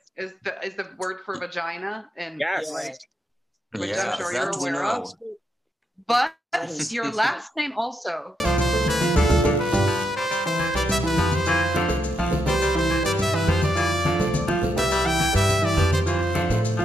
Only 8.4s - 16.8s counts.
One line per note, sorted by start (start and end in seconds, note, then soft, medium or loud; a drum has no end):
8.43 8.85 C2 loud
8.43 8.67 F3 medium
8.43 8.68 F4 loud
8.43 8.59 C5 loud
8.43 8.68 F5 loud
8.43 short guiro medium
8.43 maracas medium
8.58 8.86 C5 loud
8.58 high conga soft
8.58 low conga medium
8.58 long guiro medium
8.58 maracas loud
8.73 8.97 A3 medium
8.73 8.97 A4 medium
8.73 8.97 C5 medium
8.86 9.14 D2 loud
8.86 9.03 E3 medium
8.86 9.15 B4 loud
8.86 high conga medium
8.86 short guiro medium
8.86 maracas soft
9.00 9.13 F3 loud
9.00 9.13 F4 loud
9.00 9.14 F5 medium
9.00 high conga medium
9.00 short guiro medium
9.00 maracas medium
9.16 9.27 D2 loud
9.16 9.31 D3 medium
9.16 9.25 D4 loud
9.16 9.25 F4 loud
9.16 9.25 A4 loud
9.16 9.43 A4 loud
9.16 low conga loud
9.16 long guiro loud
9.16 maracas loud
9.29 9.41 D2 loud
9.29 9.39 D4 loud
9.29 9.39 F4 loud
9.29 9.39 A4 loud
9.29 low conga loud
9.29 long guiro loud
9.29 maracas loud
9.43 9.56 D2 loud
9.43 9.67 D3 medium
9.43 9.53 D4 loud
9.43 9.54 F4 loud
9.43 9.54 A4 loud
9.43 low conga loud
9.43 long guiro loud
9.43 maracas loud
9.60 10.13 B4 loud
9.72 9.85 G1 loud
9.72 9.82 D4 loud
9.72 9.82 F4 loud
9.72 9.82 G4 loud
9.72 low conga loud
9.72 long guiro loud
9.72 maracas loud
9.87 10.03 F3 medium
10.16 10.25 G3 medium
10.16 10.43 C5 medium
10.31 10.46 G3 medium
10.31 high conga soft
10.31 long guiro medium
10.31 maracas medium
10.45 10.69 E3 medium
10.45 10.70 E4 medium
10.45 10.73 C5 medium
10.45 10.70 E5 medium
10.45 high conga soft
10.59 10.67 E3 medium
10.59 high conga medium
10.59 short guiro medium
10.59 maracas soft
10.74 11.15 C2 medium
10.74 10.97 G3 medium
10.74 10.98 G3 medium
10.74 10.98 G4 medium
10.74 10.99 B4 medium
10.74 10.82 D5 loud
10.74 short guiro medium
10.74 maracas medium
10.89 10.97 E5 loud
10.89 high conga soft
10.89 low conga medium
10.89 long guiro medium
10.89 maracas medium
11.03 11.15 E3 medium
11.03 11.15 E4 loud
11.03 11.36 B4 medium
11.03 11.16 E5 medium
11.03 high conga soft
11.03 maracas soft
11.17 11.85 F2 medium
11.17 11.33 F3 medium
11.17 11.42 G3 medium
11.17 11.42 G4 medium
11.17 11.42 B4 medium
11.17 high conga medium
11.17 short guiro medium
11.17 maracas soft
11.32 11.91 C5 loud
11.32 high conga medium
11.32 short guiro medium
11.32 maracas medium
11.46 11.62 E3 loud
11.46 11.70 F3 medium
11.46 11.70 F4 medium
11.46 11.70 F5 medium
11.46 high conga soft
11.46 long guiro medium
11.46 maracas medium
11.60 high conga soft
11.60 maracas soft
11.74 11.99 D3 medium
11.74 11.86 F3 medium
11.74 11.87 F4 medium
11.74 11.87 F5 medium
11.74 high conga medium
11.74 short guiro medium
11.74 maracas soft
11.88 12.16 C2 medium
11.88 12.12 A3 medium
11.88 12.13 A4 medium
11.88 12.13 C5 medium
11.88 high conga soft
11.88 short guiro medium
11.88 maracas medium
12.04 high conga soft
12.04 long guiro medium
12.04 maracas medium
12.18 12.32 B1 medium
12.18 12.30 F3 loud
12.18 12.34 F3 medium
12.18 12.31 F4 loud
12.18 12.30 F5 medium
12.18 high conga soft
12.18 maracas soft
12.31 12.99 C2 medium
12.31 12.43 A3 medium
12.31 12.44 A4 medium
12.31 12.44 C5 medium
12.31 high conga medium
12.31 short guiro medium
12.31 maracas soft
12.46 12.70 G3 medium
12.46 12.55 G3 medium
12.46 12.70 G4 medium
12.46 12.70 B4 medium
12.46 12.74 C5 loud
12.46 high conga medium
12.46 short guiro medium
12.46 maracas medium
12.61 12.77 G3 loud
12.61 high conga soft
12.61 maracas medium
12.75 12.99 E3 medium
12.75 12.99 E4 medium
12.75 13.03 C5 loud
12.75 12.99 E5 loud
12.75 high conga soft
12.75 maracas soft
12.90 12.98 E3 medium
12.90 high conga medium
12.90 short guiro medium
13.03 13.45 G2 medium
13.03 13.27 G3 medium
13.03 13.28 G3 medium
13.03 13.28 G4 medium
13.03 13.28 B4 medium
13.03 13.12 D5 loud
13.03 short guiro medium
13.03 maracas medium
13.19 13.37 E5 loud
13.19 high conga soft
13.19 low conga medium
13.19 long guiro medium
13.19 maracas medium
13.33 13.45 E3 medium
13.33 13.45 E4 loud
13.33 13.51 B4 medium
13.33 13.46 E5 loud
13.33 high conga soft
13.33 maracas soft
13.47 14.14 F2 medium
13.47 13.63 F3 medium
13.47 13.71 G3 medium
13.47 13.71 G4 medium
13.47 13.71 B4 medium
13.47 13.63 C5 medium
13.47 high conga medium
13.47 short guiro medium
13.47 maracas soft
13.61 14.46 D5 loud
13.61 high conga medium
13.61 short guiro medium
13.61 maracas medium
13.75 13.92 E3 medium
13.75 14.00 F3 medium
13.75 14.00 F4 medium
13.75 14.00 F5 medium
13.75 high conga soft
13.75 long guiro medium
13.75 maracas medium
13.91 high conga soft
13.91 maracas soft
14.05 14.28 D3 medium
14.05 14.17 F3 medium
14.05 14.17 F4 medium
14.05 14.17 F5 medium
14.05 high conga medium
14.05 short guiro medium
14.05 maracas soft
14.19 14.47 C2 medium
14.19 14.43 A3 medium
14.19 14.43 A4 medium
14.19 14.44 C5 medium
14.19 low conga medium
14.19 short guiro medium
14.19 maracas medium
14.34 high conga loud
14.34 long guiro medium
14.34 maracas medium
14.48 14.62 B1 medium
14.48 14.63 F3 medium
14.48 14.60 F3 medium
14.48 14.60 F4 medium
14.48 14.61 F5 medium
14.48 low conga medium
14.48 maracas soft
14.62 15.29 C2 medium
14.62 14.74 A3 medium
14.62 14.74 A4 medium
14.62 14.75 C5 medium
14.62 low conga medium
14.62 short guiro medium
14.62 maracas soft
14.76 15.00 G3 medium
14.76 14.85 G3 medium
14.76 15.00 G4 medium
14.76 15.01 B4 medium
14.76 15.08 E5 loud
14.76 low conga loud
14.76 short guiro medium
14.76 maracas medium
14.91 15.07 G3 medium
14.91 high conga soft
14.91 maracas medium
15.05 15.29 E3 medium
15.05 15.29 E4 medium
15.05 15.29 E5 medium
15.05 15.35 G5 loud
15.05 high conga soft
15.05 maracas soft
15.20 15.27 E3 medium
15.20 high conga medium
15.20 short guiro medium
15.33 15.75 G2 medium
15.33 15.57 G3 medium
15.33 15.58 G4 medium
15.33 15.58 B4 medium
15.33 15.66 E5 loud
15.33 short guiro medium
15.33 maracas medium
15.49 high conga soft
15.49 low conga medium
15.49 maracas medium
15.62 15.74 E3 loud
15.62 15.75 E4 medium
15.62 15.93 D5 loud
15.62 15.75 E5 medium
15.62 high conga soft
15.62 maracas soft
15.77 16.44 F2 medium
15.77 15.92 F3 medium
15.77 16.01 G3 medium
15.77 16.01 G4 medium
15.77 16.01 B4 medium
15.77 high conga medium
15.77 short guiro medium
15.92 16.00 C5 medium
15.92 high conga medium
15.92 short guiro medium
15.92 maracas medium
16.06 16.22 E3 medium
16.06 16.30 F3 medium
16.06 16.30 F4 medium
16.06 16.60 C5 medium
16.06 16.30 F5 medium
16.06 high conga soft
16.06 long guiro medium
16.06 maracas medium
16.22 high conga soft
16.22 maracas soft
16.34 16.57 D3 medium
16.34 16.47 F3 medium
16.34 16.48 F4 medium
16.34 16.48 F5 medium
16.34 high conga loud
16.34 short guiro medium
16.34 maracas soft
16.50 16.77 A2 medium
16.50 16.74 A3 medium
16.50 16.74 A4 medium
16.50 16.75 C5 medium
16.50 high conga soft
16.50 short guiro medium
16.50 maracas medium
16.65 high conga soft
16.65 long guiro medium
16.65 maracas medium
16.77 16.85 D2 medium
16.77 16.85 F3 medium
16.77 16.85 F4 loud
16.77 16.85 F5 loud
16.77 high conga soft
16.77 maracas soft